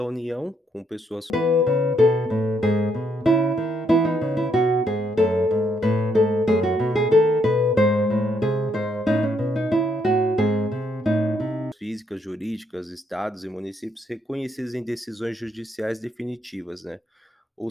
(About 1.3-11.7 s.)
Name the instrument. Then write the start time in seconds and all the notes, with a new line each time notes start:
nylon-string guitar
1.33 E3 B3 B4
1.66 C#3
1.98 B2 A4
2.30 A2
2.63 G#2 G#4
2.94 B2
3.26 C#3 E4
3.57 D#3
3.89 E3 B3 E4
4.05 D#4
4.21 C#3
4.37 E4
4.53 B2 F#4
4.86 G#2 G#4
5.17 F#2 A3 A4
5.51 G#2
5.82 A2 B4
6.15 G#2 A4
6.47 F#2 A3 G#4
6.63 F#4
6.80 B2
6.95 G#4
7.11 D#3 A4
7.44 B2 B4
7.77 G#2 G#3 C5
8.10 A2
8.42 C3 G#4
8.74 G#2 C5
9.06 A2 C#4 D#4
9.23 C#4
9.39 B2
9.56 D#4
9.72 C#3 E4
10.05 A2 F#4
10.38 G#2 C4 G#4
10.72 C3
11.06 A2 D#4
11.40 C3